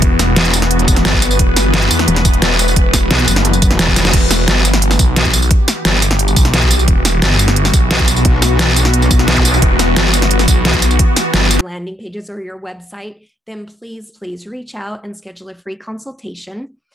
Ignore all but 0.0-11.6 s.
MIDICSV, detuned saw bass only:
0, 0, Header, 1, 2, 480
1, 0, Start_track
1, 0, Key_signature, 1, "minor"
1, 0, Tempo, 342857
1, 29, Time_signature, 4, 2, 24, 8
1, 16251, End_track
2, 0, Start_track
2, 0, Title_t, "Detuned saw bass"
2, 0, Program_c, 0, 39
2, 0, Note_on_c, 0, 28, 104
2, 491, Note_off_c, 0, 28, 0
2, 1470, Note_on_c, 0, 31, 99
2, 1931, Note_off_c, 0, 31, 0
2, 1950, Note_on_c, 0, 28, 96
2, 2171, Note_off_c, 0, 28, 0
2, 2191, Note_on_c, 0, 31, 93
2, 2651, Note_off_c, 0, 31, 0
2, 2671, Note_on_c, 0, 40, 102
2, 2891, Note_off_c, 0, 40, 0
2, 3151, Note_on_c, 0, 28, 103
2, 4331, Note_off_c, 0, 28, 0
2, 5790, Note_on_c, 0, 28, 101
2, 6251, Note_off_c, 0, 28, 0
2, 6270, Note_on_c, 0, 31, 97
2, 6971, Note_off_c, 0, 31, 0
2, 6990, Note_on_c, 0, 35, 103
2, 7691, Note_off_c, 0, 35, 0
2, 8191, Note_on_c, 0, 31, 95
2, 8891, Note_off_c, 0, 31, 0
2, 8910, Note_on_c, 0, 35, 99
2, 9611, Note_off_c, 0, 35, 0
2, 9630, Note_on_c, 0, 28, 100
2, 10091, Note_off_c, 0, 28, 0
2, 10110, Note_on_c, 0, 31, 95
2, 10811, Note_off_c, 0, 31, 0
2, 10831, Note_on_c, 0, 35, 103
2, 11531, Note_off_c, 0, 35, 0
2, 13471, Note_on_c, 0, 28, 98
2, 13931, Note_off_c, 0, 28, 0
2, 13950, Note_on_c, 0, 31, 98
2, 14651, Note_off_c, 0, 31, 0
2, 14670, Note_on_c, 0, 35, 105
2, 15371, Note_off_c, 0, 35, 0
2, 15871, Note_on_c, 0, 31, 97
2, 16251, Note_off_c, 0, 31, 0
2, 16251, End_track
0, 0, End_of_file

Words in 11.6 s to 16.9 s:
landing pages or your website, then please, please reach out and schedule a free consultation.